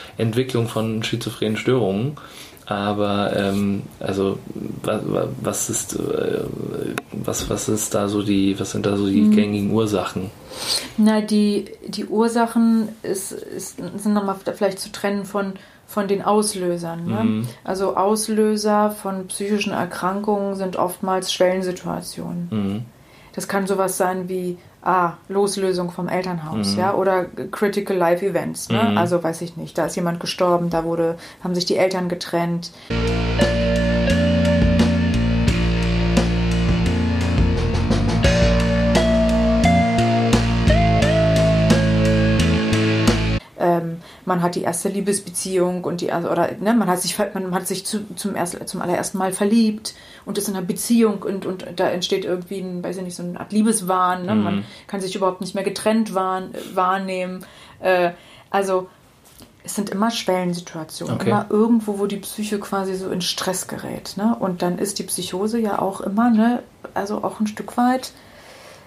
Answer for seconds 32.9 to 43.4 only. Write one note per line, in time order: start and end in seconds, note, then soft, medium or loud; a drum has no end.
32.90 34.07 A#1 medium
32.90 35.47 A#2 medium
32.90 35.48 F3 loud
32.90 38.23 F3 medium
32.90 35.50 A#3 loud
32.90 38.22 A#3 medium
32.90 38.21 D4 medium
32.90 33.37 A#4 medium
32.90 38.22 A#4 medium
33.07 ride medium
33.39 34.06 D5 medium
33.39 snare loud
33.39 ride medium
33.59 snare soft
33.76 ride medium
34.07 35.10 F2 medium
34.07 37.51 D5 medium
34.07 ride medium
34.45 ride medium
34.62 kick medium
34.79 snare loud
34.79 ride medium
35.14 35.46 A#1 medium
35.14 ride medium
35.47 36.83 A#1 medium
35.47 38.23 A#2 medium
35.47 38.23 F3 loud
35.47 38.24 A#3 medium
35.47 kick loud
35.47 ride medium
35.82 ride medium
36.17 snare loud
36.17 ride medium
36.51 ride medium
36.69 kick medium
36.86 37.52 F2 medium
36.86 ride medium
37.21 snare soft
37.21 ride medium
37.38 kick medium
37.55 37.71 E1 medium
37.55 snare medium
37.73 37.89 F1 medium
37.73 snare medium
37.90 38.06 G1 medium
37.90 snare medium
38.07 38.23 A1 medium
38.07 snare medium
38.23 39.59 A#1 loud
38.23 39.95 A#2 medium
38.23 40.64 F3 medium
38.23 39.96 F3 medium
38.23 40.63 A#3 medium
38.23 39.97 A#3 medium
38.23 40.64 D4 medium
38.23 40.64 A#4 medium
38.23 40.63 D5 medium
38.23 38.96 D5 medium
38.23 kick loud
38.23 crash loud
38.42 kick medium
38.60 ride medium
38.95 39.65 E5 medium
38.95 snare loud
38.95 ride medium
39.12 snare soft
39.29 ride medium
39.63 39.79 F2 medium
39.63 40.29 F5 loud
39.63 ride medium
39.98 40.30 A#2 medium
39.98 40.32 A#2 medium
39.98 40.32 F3 medium
39.98 40.31 A#3 medium
39.98 ride medium
40.33 40.64 A#1 medium
40.33 40.65 A#2 medium
40.33 40.66 F3 medium
40.33 40.67 A#3 medium
40.33 snare loud
40.33 ride medium
40.67 40.99 A1 medium
40.67 42.37 A2 medium
40.67 43.39 E3 medium
40.67 42.38 E3 medium
40.67 43.39 A3 medium
40.67 42.42 A3 medium
40.67 43.39 C#4 medium
40.67 43.39 A4 medium
40.67 43.39 C#5 medium
40.67 41.00 F5 loud
40.67 kick medium
40.67 ride medium
41.02 42.35 A1 loud
41.02 41.73 E5 loud
41.02 ride medium
41.36 snare soft
41.36 ride medium
41.70 43.04 C#5 medium
41.70 snare loud
41.70 ride medium
42.05 ride medium
42.39 42.55 E2 medium
42.39 42.71 A2 medium
42.39 42.72 E3 medium
42.39 42.74 A3 medium
42.39 ride medium
42.72 43.04 A2 medium
42.72 43.39 E3 medium
42.72 43.39 A3 medium
42.72 ride medium
42.78 43.39 A2 medium
43.07 43.39 A1 medium
43.07 snare loud
43.07 ride medium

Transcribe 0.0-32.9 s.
Entwicklung von schizophrenen Störungen. Aber ähm, also was, was ist äh, was, was ist da so die, was sind da so die hm. gängigen Ursachen? Na, die, die Ursachen ist, ist, sind nochmal vielleicht zu trennen von, von den Auslösern. Ne? Mhm. Also Auslöser von psychischen Erkrankungen sind oftmals Schwellensituationen. Mhm. Das kann sowas sein wie ah, Loslösung vom Elternhaus, mhm. ja, oder Critical Life Events, ne? Mhm. Also weiß ich nicht, da ist jemand gestorben, da wurde, haben sich die Eltern getrennt,